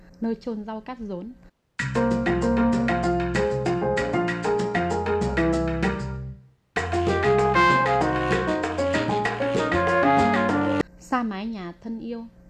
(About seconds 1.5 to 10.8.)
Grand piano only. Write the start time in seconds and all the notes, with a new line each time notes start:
1.95 A#3 A#4 C5
2.26 F3 F4 F5
2.42 A#3 A#4 C5
2.57 A#3 A#4 C5
2.89 F3 F4 F5
3.03 F3 F4 F5
3.35 G#3 G#4 C5
3.66 F3 F4 F5
3.81 G#3 G#4 C5
4.13 F3 F4 F5
4.44 G#3 G#4 A#4
4.74 F3 F4 F5
4.90 G#3 G#4 A#4
5.06 G#3 G#4 A#4
5.37 E3 E4 E5
5.52 E3 E4 E5
5.84 G3 G4 A#4
6.93 F4 F5
7.23 G#3 G#4
7.55 F3 F4
7.70 C4 C5
8.00 D#3 D#4
8.31 F#3 F#4
8.47 D#4 D#5
8.78 C#4 C#5
8.94 D#4 D#5
9.09 G#3 G#4
9.40 C#4 C#5
9.71 F3 F4
10.02 C#3 C#4
10.18 A#3 G#4
10.49 D3 D4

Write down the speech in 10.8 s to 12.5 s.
xa mái nhà thân yêu,